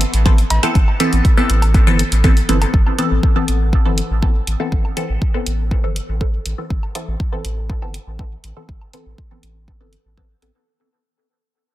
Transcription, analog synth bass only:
0.14 A1
0.50 A1
0.75 A1
1.13 A1
1.50 A1
1.87 G1
2.12 A1
2.49 G1
2.74 A1
3.11 A1
3.48 A1
3.86 G1
4.10 A1
4.47 A1
4.72 A1
5.09 A1
5.47 A1
5.84 G1
6.09 A1
6.46 A1
6.70 A1
7.08 A1
7.45 A1
7.82 G1
8.07 A1
8.44 A1
8.69 A1
9.06 A1
9.43 A1
9.81 G1
10.05 A1
10.42 A1

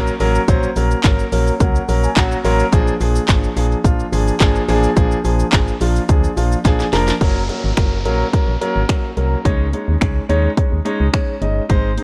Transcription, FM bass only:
Already playing: A#1
0.20 A1
0.48 A#1
0.76 A#1
1.04 G#1
1.32 A#1
1.60 C#2
1.89 A#1
2.16 A#1
2.44 A1
2.73 A#1
3.01 A#1
3.29 G#1
3.57 A#1
3.85 A#1
4.13 G#1
4.41 G#1
4.69 A1
4.97 A#1
5.25 A#1
5.53 G#1
5.81 A#1
6.09 D2
6.37 A#1
6.65 A#1
6.93 F1
7.21 F#1
7.64 G#1
7.77 F#1
8.05 A#1
8.48 A#1
8.76 G#1
9.17 C2
9.45 C#2
9.88 D#2
10.02 C#2
10.30 D#2
10.72 D#2
11.00 C#2
11.42 G1
11.70 G#1

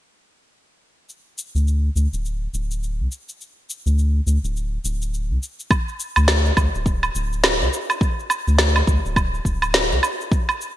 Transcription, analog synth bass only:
1.55 D2
1.96 D2
2.13 D1
2.53 D1
3.00 C2
3.86 D2
4.26 D2
4.43 D1
4.84 D1
5.30 C2
6.17 D2
6.57 D2
6.75 D1
7.15 D1
7.61 C2
8.47 D2
8.87 D2
9.05 D1
9.45 D1
9.91 C2

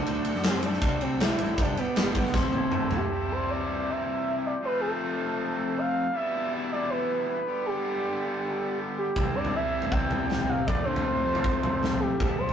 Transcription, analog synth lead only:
0.10 D4
0.47 C4
0.65 D4
1.02 C4
1.21 E4
1.61 D4
1.78 B3
2.18 B3
2.37 C4
2.96 G4
3.32 C5
3.50 D5
3.90 E5
4.46 D5
4.65 B4
4.81 A4
5.78 F5
6.16 E5
6.72 D5
6.90 B4
7.29 B4
7.66 G4
8.98 G4
9.35 D5
9.55 E5
9.91 G5
10.49 F5
10.66 D5
10.85 C5
12.00 G4
12.38 C5

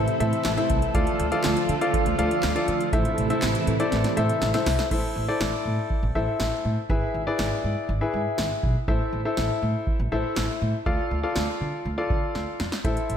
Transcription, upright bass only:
0.20 A2
0.45 A1
0.70 C2
0.95 D2
1.19 D2
1.44 D2
1.69 D3
2.06 D2
2.19 D2
2.43 D2
2.68 D3
2.93 A1
3.18 A1
3.42 A1
3.67 A2
3.92 A1
4.17 A2
4.42 A1
4.66 C2
4.91 A1
5.16 A1
5.41 A1
5.66 A2
6.03 A1
6.15 A1
6.40 A1
6.65 A2
6.90 G#1
7.14 G#1
7.39 G#1
7.64 G#2
7.89 G#1
8.14 G#2
8.38 G#1
8.63 B1
8.88 A1
9.13 A1
9.37 A1
9.62 A2
10.00 A1
10.12 A1
10.37 A1
10.61 A2
10.86 D2
11.11 D2
11.36 D2
11.61 D3
11.85 D2
12.10 D3
12.35 D2
12.60 F2
12.85 A1
13.09 A1

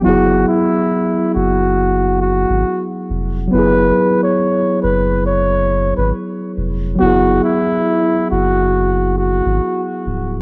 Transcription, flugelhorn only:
0.05 F#4
0.48 E4
1.35 F#4
2.22 F#4
3.53 B4
4.24 C#5
4.83 B4
5.26 C#5
5.97 B4
7.01 F#4
7.44 E4
8.31 F#4
9.18 F#4

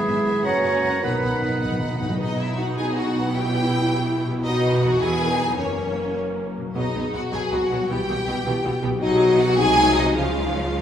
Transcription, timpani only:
1.04 B2
1.11 B2
1.19 B2
1.27 B2
1.34 B2
1.42 B2
1.50 B2
1.57 B2
1.64 B2
1.72 B2
1.80 B2
1.87 B2
1.95 B2
2.02 B2
2.10 B2

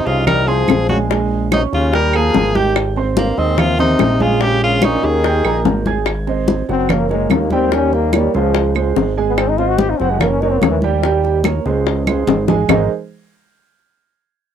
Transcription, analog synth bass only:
0.07 C2
0.69 A#1
1.73 D#2
2.35 G#1
3.38 D#2
4.00 A#1
5.04 D#2
5.45 A#1
5.65 G#1
6.69 F#1
7.31 D#2
8.35 C#2
8.96 G#1
10.00 F#1
10.63 D#2
11.66 C#2
12.28 G#1
12.69 G#1

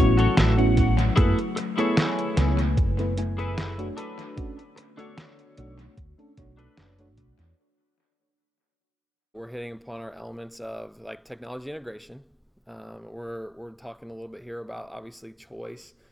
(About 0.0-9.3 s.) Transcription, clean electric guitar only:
Already playing: C#5
0.17 F#4 A4 C#5
0.37 E5
0.58 F#5
1.16 E4 G#4 A4 B4
1.56 muted clean electric guitar stroke
1.78 E4 G#4 A4 C#5
3.38 E4 G#4 A4 B4
3.96 D4 A4 B4
4.76 muted clean electric guitar stroke
4.97 D4 A4 C#5
6.57 D4 A4 B4

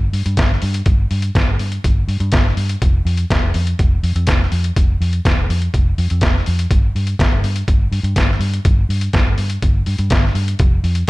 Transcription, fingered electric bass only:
0.13 G2
0.26 G2
0.37 G1
0.62 G2
0.86 G1
1.11 G2
1.35 G1
1.47 G1
1.59 G2
1.85 G1
2.08 G2
2.20 G2
2.33 G1
2.56 G2
2.82 F1
3.05 F2
3.31 F1
3.42 F1
3.55 F2
3.80 F1
4.03 F2
4.16 F2
4.28 F1
4.52 F2
4.76 F1
5.01 F2
5.25 F1
5.37 F1
5.49 F2
5.74 F1
5.98 F2
6.11 F2
6.22 F1
6.47 F2
6.71 G1
6.95 G2
7.20 G1
7.32 G1
7.43 G2
7.68 G1
7.92 G2
8.03 G2
8.17 G1
8.39 G2
8.65 G1
8.89 G2
9.14 G1
9.26 G1
9.38 G2
9.63 G1
9.87 G2
9.99 G2
10.11 G1
10.35 G2
10.60 F1
10.84 F2

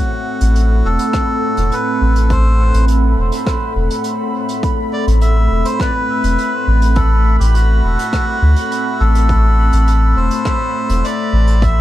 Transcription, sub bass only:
0.41 A1
0.85 E1
1.57 E1
2.01 A1
2.74 A1
3.18 E1
3.76 E1
5.07 A1
5.51 E1
6.24 E1
6.67 A1
7.40 A1
7.84 E1
8.42 D2
9.01 A1
9.73 A1
10.17 E1
10.89 E1
11.33 A1

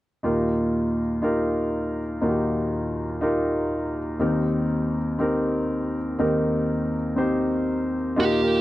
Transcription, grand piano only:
0.23 D#2 A#2 D#4 F4 G4 A#4
1.22 D#4 F4 G4 A#4
2.21 D#2 A#2 D#4 F4 F#4 A#4
2.29 G4
3.21 D#4 F4 G4 A#4
4.19 D#2 D#3 C4 D#4 G4 A#4
5.19 C4 D#4 G4 A#4
6.19 D#2 D#3 C4 D#4 G4 A#4
7.16 C4 D#4 G4 C5
8.16 D#2 A#2 D#4 F4 G4 A#4
8.42 D#4 F4 G4 A#4

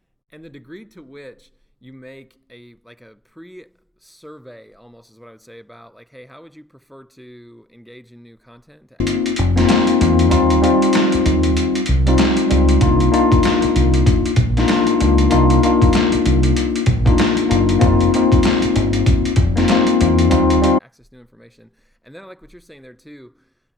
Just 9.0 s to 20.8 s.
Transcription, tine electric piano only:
Already playing: A#3 C4 D#4 F4
9.56 A#3 C4 D#4 F4
9.68 A#3 C4 D#4 F4
10.01 A#3 C4 D#4 F4
10.29 G3 C4 D#4 F4
10.62 G3 C4 D#4 F4
12.06 G3 C4 D#4 F4
12.49 G3 C4 D#4 F4
12.81 A#3 D4 D#4 F4
13.12 A#3 D4 D#4 F4
14.57 A#3 D4 D#4 F4
14.68 A#3 D4 D#4 F4
14.99 A#3 D4 D#4 F4
15.30 A#3 D4 D#4 F4
15.63 A#3 D4 D#4 F4
17.05 A#3 D4 D#4 F4
17.49 A#3 D4 D#4 F4
17.79 A#3 C4 D#4 F4
18.14 A#3 C4 D#4 F4
19.56 A#3 C4 D#4 F4
19.68 A#3 C4 D#4 F4
20.01 A#3 C4 D#4 F4
20.30 G3 C4 D#4 F4
20.62 G3 C4 D#4 F4

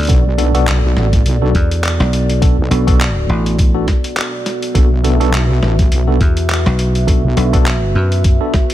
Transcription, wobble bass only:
0.09 B1
0.96 A1
1.25 B1
2.58 B1
4.75 B1
5.62 A1
5.92 B1
7.24 B1

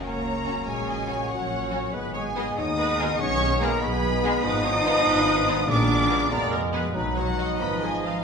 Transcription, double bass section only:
0.04 C#2
0.67 A#1
1.30 A#1
1.92 G#1
2.57 D#2
3.19 B1
3.82 B1
4.44 G#1
5.06 G#1
5.68 A#1
6.31 F1
6.95 B1
7.60 G#1

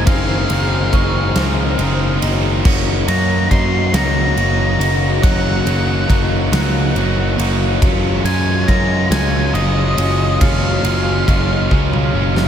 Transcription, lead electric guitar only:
0.07 F5
3.08 A#5
3.51 C6
3.95 A#5
5.23 F#5
8.25 G#5
8.68 A#5
9.11 G#5
9.54 D#5
10.41 F5

